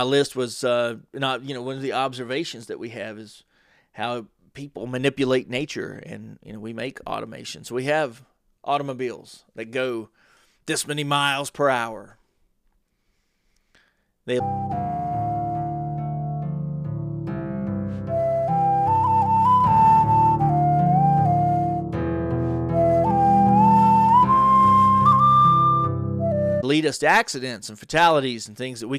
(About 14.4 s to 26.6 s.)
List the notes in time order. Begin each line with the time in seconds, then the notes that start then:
Already playing: C2 G2 E3 G3 G5
14.69 D2 F5 G5
15.12 A2
15.55 D3
15.98 A3
16.42 F3
16.84 A2
17.27 C2
17.67 G2
18.07 C3 E5
18.48 E3 G5
18.85 G2 A5
19.04 A5 B5
19.22 G5 A5
19.45 B5
19.60 D1 D2 B5
19.67 A5
20.03 A2
20.07 A5
20.40 D3 G5
20.49 F5
20.79 F3
20.87 G5
21.17 A2
21.26 F5
21.92 E1 E2
22.30 B2
22.69 E3 E5
23.04 G3 A5
23.11 G5
23.46 B2 A5
24.09 B5
24.22 C2
24.27 C6
24.63 G2
25.01 C3
25.06 D6
25.12 C6
25.19 D6
25.44 E3
25.84 G2
26.20 E5
26.32 D5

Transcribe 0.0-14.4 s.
list was uh, not you know one of the observations that we have is how people manipulate nature and you know we make automation. So we have automobiles that go this many miles per hour. They